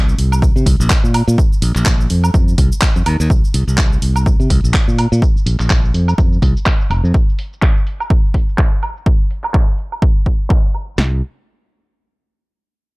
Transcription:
0.00 0.14 C2 loud
0.09 cabasa soft
0.18 0.50 C2 medium
0.18 open hi-hat medium
0.32 cabasa medium
0.32 high woodblock medium
0.42 kick loud
0.42 cabasa medium
0.56 0.64 C3 medium
0.56 cabasa soft
0.66 0.76 C2 loud
0.66 kick medium
0.66 open hi-hat loud
0.80 0.88 A#1 medium
0.80 cabasa medium
0.90 kick loud
0.90 clap loud
0.90 cabasa medium
1.04 1.21 A#2 medium
1.04 cabasa soft
1.14 open hi-hat medium
1.14 high woodblock medium
1.28 1.35 A#2 loud
1.28 cabasa medium
1.38 kick loud
1.38 cabasa medium
1.52 muted fingered electric bass stroke soft
1.52 cabasa soft
1.62 1.72 A#1 loud
1.62 open hi-hat loud
1.75 2.06 A#1 loud
1.75 clap soft
1.75 cabasa medium
1.86 kick loud
1.86 clap loud
1.86 cabasa medium
2.01 cabasa soft
2.10 2.29 F2 medium
2.10 open hi-hat medium
2.24 cabasa medium
2.24 high woodblock medium
2.34 2.53 F2 medium
2.34 kick loud
2.34 cabasa medium
2.48 cabasa soft
2.58 2.68 C2 loud
2.58 kick medium
2.58 open hi-hat loud
2.72 cabasa medium
2.81 kick loud
2.81 clap loud
2.81 cabasa medium
2.96 3.04 F2 loud
2.96 cabasa soft
3.06 3.16 D#2 loud
3.06 open hi-hat medium
3.06 high woodblock medium
3.20 3.28 D#2 loud
3.20 cabasa medium
3.30 kick loud
3.30 cabasa medium
3.45 cabasa soft
3.54 3.64 C2 loud
3.54 open hi-hat loud
3.67 3.98 C2 loud
3.67 cabasa medium
3.78 kick loud
3.78 clap loud
3.78 cabasa medium
3.93 cabasa soft
4.02 4.34 C2 medium
4.02 open hi-hat medium
4.16 cabasa medium
4.16 high woodblock medium
4.26 kick loud
4.26 cabasa medium
4.40 4.48 C3 medium
4.40 cabasa soft
4.50 4.60 C2 loud
4.50 kick medium
4.50 open hi-hat loud
4.64 4.72 A#1 medium
4.64 cabasa medium
4.74 kick loud
4.74 clap loud
4.74 cabasa medium
4.88 5.05 A#2 medium
4.88 cabasa soft
4.99 open hi-hat medium
4.99 high woodblock medium
5.12 5.20 A#2 loud
5.12 cabasa medium
5.22 kick loud
5.22 cabasa medium
5.36 muted fingered electric bass stroke soft
5.36 cabasa soft
5.46 5.56 A#1 loud
5.46 open hi-hat loud
5.60 5.90 A#1 loud
5.60 clap soft
5.60 cabasa medium
5.70 kick loud
5.70 clap loud
5.70 cabasa medium
5.85 cabasa soft
5.94 6.13 F2 medium
5.94 open hi-hat loud
6.08 cabasa medium
6.08 high woodblock medium
6.18 6.37 F2 medium
6.18 kick loud
6.18 cabasa medium
6.33 cabasa soft
6.42 6.52 C2 loud
6.42 kick medium
6.42 open hi-hat loud
6.57 cabasa medium
6.66 kick loud
6.66 clap loud
6.66 cabasa medium
6.81 cabasa soft
6.90 7.00 F1 loud
6.90 open hi-hat loud
6.90 high woodblock medium
7.04 7.12 F2 loud
7.04 cabasa medium
7.14 kick loud
7.14 cabasa medium
7.29 cabasa soft
7.39 open hi-hat loud
7.53 cabasa medium
7.62 kick loud
7.62 clap loud
7.62 cabasa medium
7.77 cabasa soft
7.87 open hi-hat loud
8.00 cabasa medium
8.00 high woodblock medium
8.10 kick loud
8.10 cabasa medium
8.25 cabasa soft
8.34 kick medium
8.34 open hi-hat loud
8.49 cabasa medium
8.58 kick loud
8.58 clap loud
8.73 cabasa soft
8.83 open hi-hat loud
8.83 high woodblock medium
8.97 cabasa medium
9.06 kick loud
9.06 cabasa medium
9.21 cabasa soft
9.31 open hi-hat loud
9.44 clap soft
9.44 cabasa medium
9.44 high woodblock medium
9.54 kick loud
9.54 clap loud
9.69 cabasa soft
9.78 open hi-hat loud
9.92 cabasa medium
9.92 high woodblock medium
10.02 kick loud
10.17 cabasa soft
10.26 kick medium
10.26 open hi-hat loud
10.41 cabasa medium
10.50 kick loud
10.50 clap loud
10.65 cabasa soft
10.74 open hi-hat medium
10.74 high woodblock medium
10.89 cabasa medium
10.98 11.21 C2 medium
10.98 snare loud

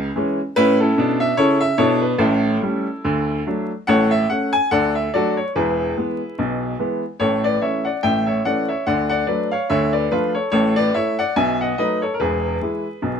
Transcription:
0.00 0.34 D#4 medium
0.00 0.14 G#4 medium
0.16 0.38 E3 medium
0.16 0.39 G#3 soft
0.16 0.39 C#4 medium
0.56 0.90 A2 medium
0.56 0.80 C#4 medium
0.56 0.79 E4 medium
0.56 0.77 B4 loud
0.80 1.19 C#4 medium
0.80 1.19 E4 medium
0.80 1.15 A4 medium
0.98 1.31 B2 medium
0.98 1.32 D4 medium
1.20 1.36 E5 medium
1.37 1.71 C#3 medium
1.37 1.61 E4 medium
1.37 1.61 A4 medium
1.37 1.58 C#5 loud
1.61 1.76 E5 medium
1.78 2.12 B2 medium
1.78 2.13 D4 medium
1.78 2.02 E4 medium
1.78 2.02 A4 medium
1.78 1.99 C#5 medium
2.02 2.18 B4 medium
2.18 2.55 A1 medium
2.18 2.55 A2 medium
2.18 2.62 C#4 medium
2.18 3.65 E4 medium
2.18 3.46 A4 medium
2.62 2.85 G3 soft
2.62 2.86 A3 soft
2.62 2.86 C#4 soft
3.04 3.40 D2 medium
3.04 3.40 D3 medium
3.47 3.69 F#3 soft
3.47 3.70 A3 soft
3.47 3.70 D4 soft
3.87 4.23 A1 medium
3.87 4.23 A2 medium
3.87 4.11 A4 medium
3.87 4.11 C#5 medium
3.87 4.08 F#5 loud
4.11 4.26 E5 medium
4.30 4.53 A3 soft
4.30 4.53 C#4 soft
4.30 4.50 F#5 medium
4.53 4.68 G#5 medium
4.71 5.07 D2 medium
4.71 5.06 D3 medium
4.71 4.94 A4 medium
4.71 4.94 D5 medium
4.71 4.92 F#5 loud
4.95 5.10 E5 medium
5.14 5.37 F#3 soft
5.14 5.37 A3 soft
5.14 5.37 D4 medium
5.14 5.36 F#4 medium
5.14 5.36 A4 medium
5.14 5.34 D5 medium
5.37 5.52 C#5 medium
5.56 5.90 E1 medium
5.56 5.90 E2 medium
5.56 6.76 E4 soft
5.56 6.76 G#4 soft
5.56 6.61 B4 medium
5.97 6.19 E3 soft
5.97 6.20 G#3 soft
5.97 6.20 B3 soft
6.39 6.73 B1 medium
6.39 6.73 B2 medium
6.79 7.02 E3 soft
6.79 7.02 G#3 soft
6.79 7.02 B3 soft
7.20 7.55 A1 medium
7.20 7.56 A2 medium
7.20 7.43 A4 medium
7.20 7.40 C#5 medium
7.44 7.61 B4 medium
7.44 7.59 D5 medium
7.62 7.85 E3 soft
7.62 7.85 A3 soft
7.62 7.85 C#4 soft
7.62 7.84 C#5 medium
7.62 7.82 E5 medium
7.85 8.02 D5 soft
7.85 8.00 F#5 medium
8.03 8.39 A1 medium
8.03 8.39 A2 medium
8.03 8.25 E5 medium
8.03 8.24 G5 medium
8.26 8.44 C#5 soft
8.26 8.41 E5 medium
8.45 8.68 E3 soft
8.45 8.68 A3 soft
8.45 8.69 C#4 soft
8.45 8.68 D5 medium
8.45 8.66 F#5 medium
8.68 8.86 C#5 soft
8.68 8.84 E5 medium
8.86 9.22 D2 medium
8.86 9.22 D3 medium
8.86 9.09 D5 medium
8.86 9.07 F#5 medium
9.09 9.25 D5 medium
9.09 9.25 F#5 medium
9.27 9.51 F#3 soft
9.27 9.51 A3 soft
9.27 9.51 D4 soft
9.27 9.51 B4 medium
9.27 9.48 D5 medium
9.51 9.69 C#5 medium
9.51 9.67 F5 medium
9.70 10.05 D2 medium
9.70 10.05 D3 medium
9.70 9.93 C#5 medium
9.70 9.90 E5 medium
9.93 10.10 B4 medium
9.93 10.08 D5 medium
10.12 10.35 F3 soft
10.12 10.35 A3 soft
10.12 10.35 D4 soft
10.12 10.34 F4 medium
10.12 10.32 B4 medium
10.35 10.51 A4 soft
10.35 10.50 C#5 medium
10.52 10.88 A1 medium
10.52 10.88 A2 medium
10.52 10.76 A4 medium
10.52 10.73 C#5 medium
10.76 10.94 B4 medium
10.76 10.92 D5 medium
10.94 11.18 A3 soft
10.94 11.18 E4 soft
10.94 11.18 C#5 medium
10.94 11.15 E5 medium
11.19 11.36 D5 medium
11.19 11.34 F#5 medium
11.36 11.72 B1 medium
11.36 11.72 B2 medium
11.36 11.59 E5 medium
11.36 11.57 G#5 medium
11.61 11.77 D#5 medium
11.61 11.76 F#5 medium
11.78 12.01 F#3 soft
11.78 12.02 A3 soft
11.78 12.02 D#4 soft
11.78 12.01 B4 medium
11.78 11.99 D#5 medium
12.02 12.13 A4 soft
12.02 12.12 C#5 medium
12.14 12.20 A#4 medium
12.20 12.55 E1 medium
12.20 12.56 E2 medium
12.20 13.20 G#4 medium
12.20 13.11 B4 medium
12.62 12.85 E3 soft
12.62 12.85 G#3 soft
12.62 12.85 E4 soft
13.02 13.20 B1 medium
13.02 13.20 B2 medium

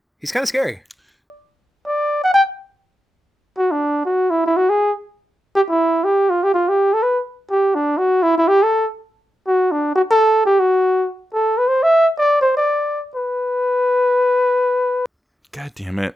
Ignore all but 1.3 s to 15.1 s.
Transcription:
1.86 2.21 D5 medium
2.24 2.32 F#5 loud
2.34 2.42 G5 loud
3.58 3.73 F#4 medium
3.71 4.05 D4 medium
4.05 4.32 F#4 medium
4.30 4.44 E4 medium
4.46 4.58 E4 medium
4.57 4.71 F#4 medium
4.70 4.93 G#4 medium
5.56 5.61 G4 medium
5.69 6.06 E4 medium
6.04 6.32 G4 medium
6.30 6.45 F4 medium
6.44 6.52 G4 medium
6.54 6.70 F4 medium
6.69 6.95 G4 medium
6.94 7.04 A4 medium
7.03 7.21 B4 medium
7.51 7.76 G4 medium
7.75 7.99 D4 medium
7.98 8.24 F#4 medium
8.23 8.37 E4 loud
8.38 8.50 E4 medium
8.48 8.64 G4 loud
8.63 8.87 A4 medium
9.47 9.73 F#4 medium
9.72 9.95 D4 medium
9.95 10.02 F#4 medium
10.11 10.42 A4 loud
10.46 10.61 G4 medium
10.60 11.08 F#4 medium
11.33 11.59 A4 medium
11.58 11.69 B4 medium
11.68 11.84 C5 medium
11.83 12.07 E5 loud
12.18 12.40 D5 loud
12.41 12.54 C5 medium
12.57 13.02 D5 medium
13.16 15.06 B4 medium

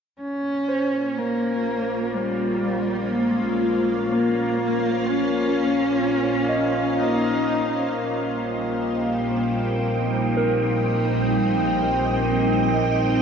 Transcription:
0.18 7.89 A#1 medium
0.18 13.21 A#3 medium
0.18 10.73 A#3 medium
0.18 1.20 C#4 medium
0.18 13.21 F4 medium
0.48 7.95 C#4 medium
0.58 10.18 F4 medium
0.68 2.60 C5 soft
1.19 2.18 A#3 medium
1.64 13.21 C5 medium
2.16 3.17 G3 medium
2.65 11.04 F5 medium
3.15 4.09 G#3 medium
4.12 5.08 A#3 medium
5.07 6.99 C#4 medium
6.49 8.38 D#5 soft
6.98 7.94 D#4 medium
7.94 13.21 A#1 medium
7.94 13.21 G3 medium
7.94 13.21 G5 medium
8.64 13.21 C4 medium
9.05 13.21 D#4 medium
10.37 12.28 A#4 medium
10.80 13.21 D#5 medium

